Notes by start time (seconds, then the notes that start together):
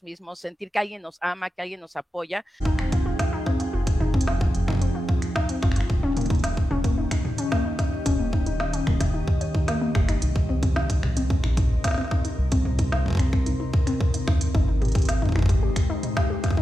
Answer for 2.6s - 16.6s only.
Already playing: F1 F3 D#4 G#4 C5 G5
2.65 D#4, kick
2.79 D#1 C4, finger snap
2.92 F4, kick, closed hi-hat, mid tom
3.06 F4
3.19 kick, snare, closed hi-hat
3.33 D#4
3.46 C4, kick, snare
3.60 F4, closed hi-hat
3.73 F1 F4
3.87 kick, closed hi-hat
4.00 D#4, mid tom
4.14 C4, kick
4.21 closed hi-hat
4.27 F4, snare
4.41 F4, kick
4.55 F1, closed hi-hat
4.68 D#4, finger snap, kick
4.70 kick
4.73 kick
4.75 kick
4.77 kick
4.79 C4, kick, closed hi-hat
4.95 F4
5.08 F4, kick
5.22 finger snap, closed hi-hat
5.35 D#4, kick, snare
5.49 C4, closed hi-hat
5.63 G1 F4, finger snap, kick, snare
5.72 finger snap
5.76 F4, closed hi-hat
5.81 finger snap
5.90 D#1 D#3, kick
6.03 C#4
6.12 C#4
6.17 A#3, closed hi-hat, mid tom
6.21 closed hi-hat
6.26 G4, closed hi-hat, mid tom
6.30 D#4, kick, closed hi-hat
6.35 closed hi-hat, mid tom
6.39 D#5, closed hi-hat
6.44 D#4, snare, closed hi-hat
6.57 kick
6.71 D#1 C#4, mid tom
6.84 A#3, kick, closed hi-hat
6.98 D#4
7.11 D#4, finger snap, kick, closed hi-hat
7.25 mid tom
7.38 C#4, closed hi-hat
7.52 A#3, kick, snare
7.65 D#4
7.79 D#4, kick, snare, closed hi-hat
8.06 D#1 C#4, kick, closed hi-hat
8.19 A#3
8.33 D#4, kick
8.46 D#4, closed hi-hat
8.60 snare
8.73 C#4, closed hi-hat
8.87 D#1 A#3, finger snap, kick, mid tom
9.00 D#4, finger snap, kick, snare, closed hi-hat
9.14 D#4
9.28 kick
9.41 C#5, closed hi-hat
9.55 D#4, kick
9.68 A#3, finger snap, snare, closed hi-hat
9.81 A#3
9.95 G1 G4, finger snap, kick, snare
10.09 D#4, finger snap, closed hi-hat
10.22 C2 C3 D#4, closed hi-hat
10.36 kick
10.48 C4
10.63 C4, kick, closed hi-hat
10.76 D#4 A#4, snare
10.90 D#4, kick, closed hi-hat
11.03 C2, finger snap, mid tom
11.17 C4, closed hi-hat
11.30 C4, kick
11.44 A#1 D#4, finger snap
11.57 D#4, kick, closed hi-hat, mid tom
11.84 C4, kick, snare, closed hi-hat
11.88 snare
11.91 snare
11.94 snare
11.98 C4, snare
12.01 snare
12.04 snare
12.08 snare
12.11 D#4, kick, snare
12.25 D#4, closed hi-hat
12.38 C2
12.52 C4, kick, closed hi-hat
12.65 C4, mid tom
12.79 D#4, kick, closed hi-hat
12.92 D#4, snare
13.06 kick
13.08 kick
13.10 kick
13.13 kick
13.15 kick
13.17 C2 C4, finger snap, kick, closed hi-hat
13.33 C4, finger snap, kick
13.46 D#4, closed hi-hat
13.60 D#4
13.73 kick
13.87 C4, finger snap, closed hi-hat
14.00 C4, kick
14.14 D#4, closed hi-hat
14.28 D#2 D#4, finger snap, kick, snare
14.41 closed hi-hat
14.54 G#1 G#3 D#4, kick
14.67 D#4 G5
14.74 D#4
14.82 G4, closed hi-hat, mid tom
14.85 closed hi-hat
14.88 closed hi-hat
14.92 G4, kick, closed hi-hat
14.95 C5, closed hi-hat
14.99 closed hi-hat
15.02 closed hi-hat
15.05 snare, closed hi-hat
15.09 closed hi-hat
15.22 D#4, kick
15.25 kick
15.29 kick
15.32 G#1 D#4, kick
15.36 finger snap, kick, mid tom
15.39 kick
15.42 kick
15.46 G4, kick
15.49 kick, closed hi-hat
15.63 G4
15.76 finger snap, kick, closed hi-hat
15.90 D#4
16.03 D#4, closed hi-hat, mid tom
16.17 G4, kick, snare
16.30 G4
16.44 kick, snare, closed hi-hat
16.46 snare
16.48 kick, snare
16.51 snare
16.53 snare
16.55 D#4, kick, snare